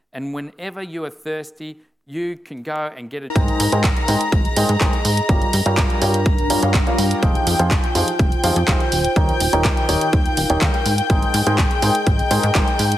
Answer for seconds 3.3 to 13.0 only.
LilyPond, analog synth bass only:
\new Staff \with { instrumentName = "Analog synth bass" } { \clef bass \time 4/4 \key aes \major \tempo 4 = 124 aes,,16 r16 aes,16 aes,16 aes,,16 r16 aes,16 r16 aes,,16 r16 aes,16 aes,16 aes,,16 r16 aes,16 r16 | g,,16 r16 g,16 g,16 g,,16 r16 g,8 g,,8 g,16 g,16 g,,16 r16 g,16 r16 | f,,16 r16 f,16 f,16 f,,16 r16 f,16 r16 f,,16 r16 f,16 f,16 f,,16 r16 ees,,16 r16 | ees,16 r16 ees,,16 ees,,16 ees,16 r16 ees,,16 r16 ees,16 r16 ees,,16 ees,,16 ees,16 r16 aes,16 r16 |
aes,,16 r16 aes,16 aes,16 aes,,16 r16 aes,16 r16 aes,,16 r16 aes,16 aes,16 aes,,16 r16 aes,16 r16 | }